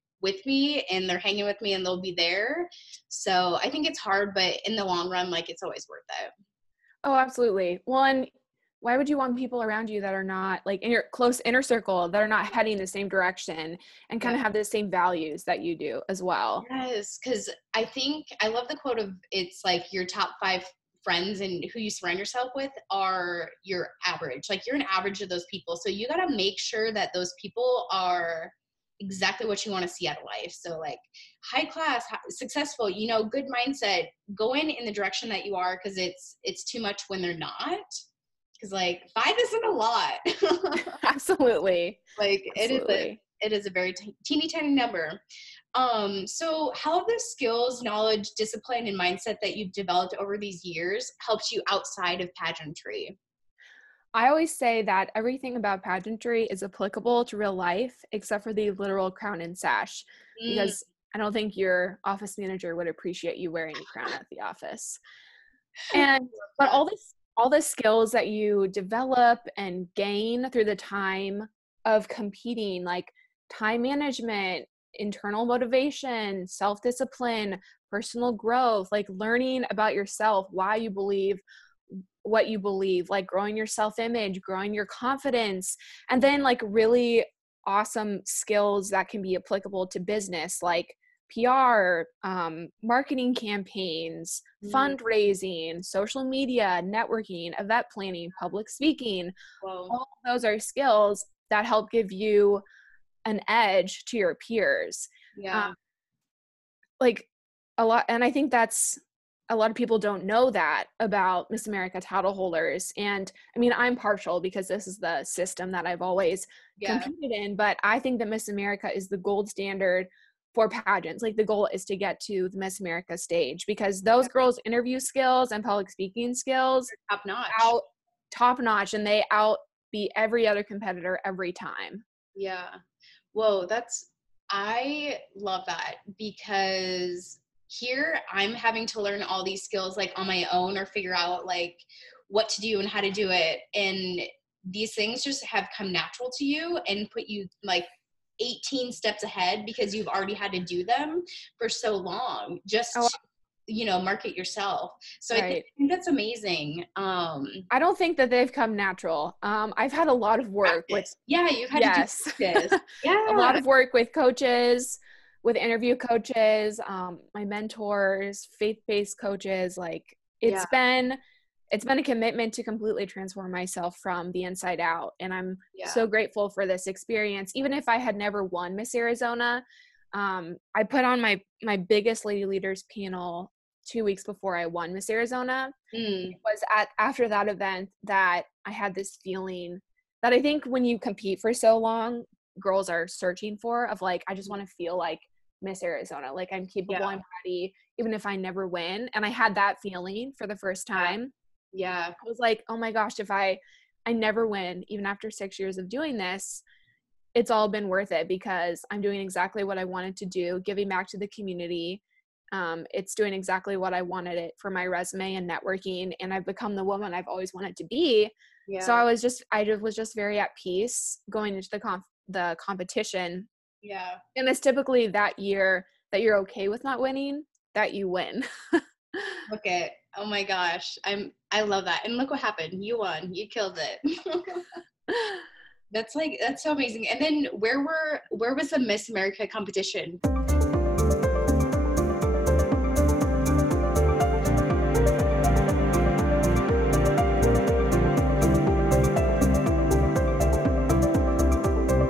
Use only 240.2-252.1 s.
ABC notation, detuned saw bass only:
X:1
M:4/4
L:1/8
Q:1/4=121
K:Dm
V:1 name="Detuned saw bass" clef=bass
z D,, z D,, z D,, z D,, | z D,, z D,, z D,, z D,, | z B,,, z B,,, z B,,, z B,,, | z B,,, z B,,, z B,,, z B,,, |
z C,, z C,, z C,, z C,, | z C,, z C,, z C,, z C,, |]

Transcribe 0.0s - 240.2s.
with me and they're hanging with me and they'll be there. So I think it's hard, but in the long run, like it's always worth it. Oh, absolutely. One, why would you want people around you that are not like in your close inner circle that are not heading the same direction and kind of have the same values that you do as well yes because i think i love the quote of it's like your top five friends and who you surround yourself with are your average like you're an average of those people so you got to make sure that those people are exactly what you want to see out of life so like high class successful you know good mindset going in in the direction that you are because it's it's too much when they're not because like five isn't a lot. Absolutely. Like Absolutely. it is a it is a very t- teeny tiny number. Um, so how have the skills, knowledge, discipline, and mindset that you've developed over these years helped you outside of pageantry? I always say that everything about pageantry is applicable to real life except for the literal crown and sash. Mm. Because I don't think your office manager would appreciate you wearing a crown at the office. And but all this all the skills that you develop and gain through the time of competing, like time management, internal motivation, self discipline, personal growth, like learning about yourself, why you believe what you believe, like growing your self image, growing your confidence, and then like really awesome skills that can be applicable to business, like PR, um, marketing campaigns, mm. fundraising, social media, networking, event planning, public speaking. Whoa. All those are skills that help give you an edge to your peers. Yeah. Um, like a lot, and I think that's a lot of people don't know that about Miss America title holders. And I mean, I'm partial because this is the system that I've always yeah. competed in, but I think that Miss America is the gold standard for pageants. Like the goal is to get to the Miss America stage because those girls' interview skills and public speaking skills top notch, out top notch, and they out beat every other competitor every time. Yeah. Whoa, that's I love that because here I'm having to learn all these skills like on my own or figure out like what to do and how to do it and these things just have come natural to you and put you like 18 steps ahead because you've already had to do them for so long just oh. You know market yourself so right. I, think, I, think, that's amazing um i don't think that they've come natural um i've had a lot of work practice. with yeah you've had yes. yeah a lot of work with coaches with interview coaches um my mentors faith-based coaches like it's yeah. been it's been a commitment to completely transform myself from the inside out and i'm yeah. so grateful for this experience even if i had never won miss arizona um, i put on my my biggest lady leaders panel two weeks before i won miss arizona mm. it was at after that event that i had this feeling that i think when you compete for so long girls are searching for of like i just want to feel like miss arizona like i'm capable yeah. i'm ready even if i never win and i had that feeling for the first time yeah. I was like, oh my gosh, if I I never win, even after six years of doing this, it's all been worth it because I'm doing exactly what I wanted to do, giving back to the community. Um, it's doing exactly what I wanted it for my resume and networking, and I've become the woman I've always wanted to be. Yeah. So I was just, I was just very at peace going into the comp- the competition. Yeah. And it's typically that year that you're okay with not winning that you win. okay. Oh my gosh. I'm I love that. And look what happened. You won. You killed it. that's like that's so amazing. And then where were where was the Miss America competition?